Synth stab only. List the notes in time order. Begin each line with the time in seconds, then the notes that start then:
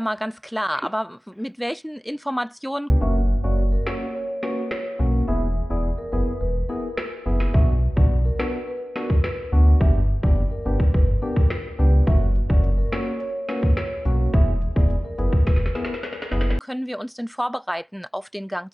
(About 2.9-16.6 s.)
3.01 A#3 C#4 F#4
3.44 A#3 C#4 F#4
3.86 A#3 C#4 F#4
4.43 A#3 C#4 F#4
4.99 A#3 C#4 F#4
5.28 B3 E4 G#4
5.70 B3 E4 G#4
6.12 B3 E4 G#4
6.69 B3 E4 G#4
7.26 B3 E4 G#4
7.54 B3 D4 F#4
7.96 B3 D4 F#4
8.39 B3 D4 F#4
8.96 B3 D4 F#4
9.52 B3 D4 F#4
9.81 B3 D4 G4
10.23 B3 D4 G4
10.65 B3 D4 G4
11.22 B3 D4 G4
11.79 B3 D4 G4
12.07 A#3 C#4 F#4
12.49 A#3 C#4 F#4
12.92 A#3 C#4 F#4
13.48 A#3 C#4 F#4
14.05 A#3 C#4 F#4
14.33 B3 E4 G#4
14.76 B3 E4 G#4
15.18 B3 E4 G#4
15.75 B3 E4 G#4
16.31 B3 E4 G#4